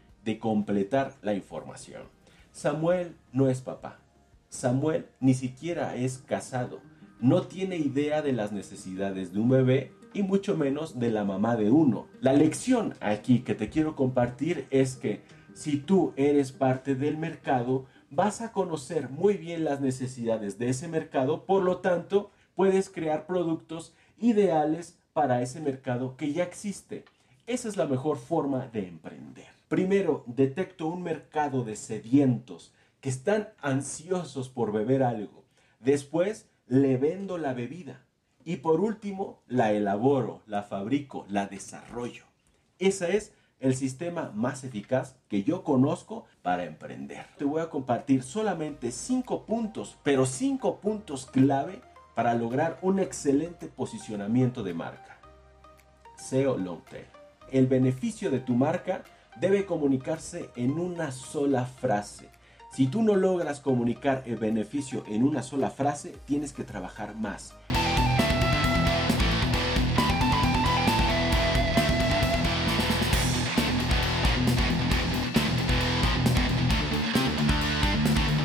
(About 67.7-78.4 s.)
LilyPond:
<<
  \new Staff \with { instrumentName = "Lead electric guitar" } { \time 4/4 \key e \minor \tempo 4 = 134 a''16 g''16 a''16 g''16 e''2 r4 | r4 b''16 g''16 a''16 b''16 g''16 a''16 b''16 g''16 a''8 e''8~ | e''2~ e''8 r4. | r1 |
r1 | r1 | }
  \new Staff \with { instrumentName = "Distorted electric guitar" } { \clef bass \time 4/4 \key e \minor <e, b, e>8 <e, b,>8 <d a>16 <e, b,>16 <e, b,>16 <g, d>16 <e, b,>16 <e, b,>16 <e, b, e>8 <e, b,>16 <a, e a>8 <e, b,>16 | <e, b, e>8 <e, b,>8 <d a>16 <e, b,>16 <e, b,>16 <g, d>16 <e, b,>16 <e, b,>16 <e, b, e>8 <a, e>16 <e, b, e>8. | <e, b, e>8 <e, b,>8 <d a>16 <e, b,>16 <e, b,>16 <g, d>16 <e, b,>16 <e, b,>16 <e, b, e>8 <a, e>16 <e, b, e>8. | <e, b,>16 <e, b,>16 <e, b,>16 r16 <d a>16 <e, b,>16 <e, b,>16 <e, b, e>8. <ais, f>16 <e, b,>8 <e, b,>16 <e, b,>16 <e, b,>16 |
<e, b,>16 <e, b,>16 <e, b,>16 r16 <d a>16 <e, b,>16 <e, b,>16 <e, b, e>8. <ais, f>16 <e, b,>8 <e, b,>16 <e, b,>16 <e, b,>16 | <d a>16 <d a>16 <d a>16 r16 <c' g'>16 <d a>16 <d a>16 <d a d'>8. <g d'>16 <d a>8 <d a>16 <d a>16 <d a>16 | }
  \new Staff \with { instrumentName = "Distorted electric guitar" } { \clef bass \time 4/4 \key e \minor <e, b, e>8 <e, b,>8 <d a>16 <e, b,>16 <e, b,>16 <g, d>16 <e, b,>16 <e, b,>16 <e, b, e>8 <e, b,>16 <a, e a>8 <e, b,>16 | <e, b, e>8 <e, b,>8 <d a>16 <e, b,>16 <e, b,>16 <g, d>16 <e, b,>16 <e, b,>16 <e, b, e>8 <a, e>16 <e, b, e>8. | <e, b, e>8 <e, b,>8 <d a>16 <e, b,>16 <e, b,>16 <g, d>16 <e, b,>16 <e, b,>16 <e, b, e>8 <a, e>16 <e, b, e>8. | <e, b,>16 <e, b,>16 <e, b,>16 r16 <d a>16 <e, b,>16 <e, b,>16 <e, b, e>8. <ais, f>16 <e, b,>8 <e, b,>16 <e, b,>16 <e, b,>16 |
<e, b,>16 <e, b,>16 <e, b,>16 r16 <d a>16 <e, b,>16 <e, b,>16 <e, b, e>8. <ais, f>16 <e, b,>8 <e, b,>16 <e, b,>16 <e, b,>16 | <d a>16 <d a>16 <d a>16 r16 <c' g'>16 <d a>16 <d a>16 <d a d'>8. <g d'>16 <d a>8 <d a>16 <d a>16 <d a>16 | }
  \new Staff \with { instrumentName = "Distorted electric guitar" } { \clef bass \time 4/4 \key e \minor <e, b, e>8 <e, b,>8 <d a>16 <e, b,>16 <e, b,>16 <g, d>16 <e, b,>16 <e, b,>16 <e, b, e>8 <e, b,>16 <a, e a>8 <e, b,>16 | <e, b, e>8 <e, b,>8 <d a>16 <e, b,>16 <e, b,>16 <g, d>16 <e, b,>16 <e, b,>16 <e, b, e>8 <a, e>16 <e, b, e>8. | <e, b, e>8 <e, b,>8 <d a>16 <e, b,>16 <e, b,>16 <g, d>16 <e, b,>16 <e, b,>16 <e, b, e>8 <a, e>16 <e, b, e>8. | <e, b,>16 <e, b,>16 <e, b,>16 r16 <d a>16 <e, b,>16 <e, b,>16 <e, b, e>8. <ais, f>16 <e, b,>8 <e, b,>16 <e, b,>16 <e, b,>16 |
<e, b,>16 <e, b,>16 <e, b,>16 r16 <d a>16 <e, b,>16 <e, b,>16 <e, b, e>8. <ais, f>16 <e, b,>8 <e, b,>16 <e, b,>16 <e, b,>16 | <d a>16 <d a>16 <d a>16 r16 <c' g'>16 <d a>16 <d a>16 <d a d'>8. <g d'>16 <d a>8 <d a>16 <d a>16 <d a>16 | }
  \new Staff \with { instrumentName = "Picked electric bass" } { \clef bass \time 4/4 \key e \minor e,,8 e,,8 d,16 e,,16 e,,16 g,,16 e,,16 e,,16 e,,8 e,,16 a,,8 e,,16 | e,,8 e,,8 d,16 e,,16 e,,16 g,,16 e,,16 e,,16 e,,8 a,,16 e,,8. | e,,8 e,,8 d,16 e,,16 e,,16 g,,16 e,,16 e,,16 e,,8 a,,16 e,,8. | e,,16 e,,16 e,,16 r16 d,16 e,,16 e,,16 e,,8. ais,,16 e,,8 e,,16 e,,16 e,,16 |
e,,16 e,,16 e,,16 r16 d,16 e,,16 e,,16 e,,8. ais,,16 e,,8 e,,16 e,,16 e,,16 | d,16 d,16 d,16 r16 c16 d,16 d,16 d,8. g,16 d,8 d,16 d,16 d,16 | }
  \new DrumStaff \with { instrumentName = "Drums" } \drummode { \time 4/4 <cymc bd>8 <cymc bd>8 <cymc sn>16 bd16 <cymc bd>16 bd16 <cymc bd>16 bd16 <cymc bd>8 <cymc sn>16 bd16 cymc16 bd16 | <cymc bd>8 <cymc bd>8 <cymc sn>16 bd16 <cymc bd>16 bd16 <cymc bd>16 bd16 <cymc bd>8 <cymc sn>16 bd16 cymc8 | <cymc bd>8 <cymc bd>8 <cymc sn>16 bd16 <cymc bd>16 bd16 <cymc bd>16 bd16 <cymc bd>8 sn16 sn16 sn16 sn16 | <cymc bd>8 cymc8 <cymc sn>8 cymc16 bd16 cymc8 <cymc bd>8 <cymc sn>16 bd16 cymc8 |
<cymc bd>8 cymc8 <cymc sn>8 cymc16 bd16 cymc8 <cymc bd>8 <cymc sn>16 bd16 cymc8 | <cymc bd>8 cymc8 <cymc sn>8 cymc16 bd16 cymc8 <cymc bd>8 <cymc sn>16 bd16 cymc8 | }
>>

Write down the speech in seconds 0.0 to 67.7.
de completar la información. Samuel no es papá. Samuel ni siquiera es casado. No tiene idea de las necesidades de un bebé y mucho menos de la mamá de uno. La lección aquí que te quiero compartir es que si tú eres parte del mercado, vas a conocer muy bien las necesidades de ese mercado, por lo tanto, puedes crear productos ideales para ese mercado que ya existe. Esa es la mejor forma de emprender. Primero, detecto un mercado de sedientos que están ansiosos por beber algo. Después, le vendo la bebida. Y por último, la elaboro, la fabrico, la desarrollo. Ese es el sistema más eficaz que yo conozco para emprender. Te voy a compartir solamente cinco puntos, pero cinco puntos clave para lograr un excelente posicionamiento de marca. SEO Long el beneficio de tu marca debe comunicarse en una sola frase. Si tú no logras comunicar el beneficio en una sola frase, tienes que trabajar más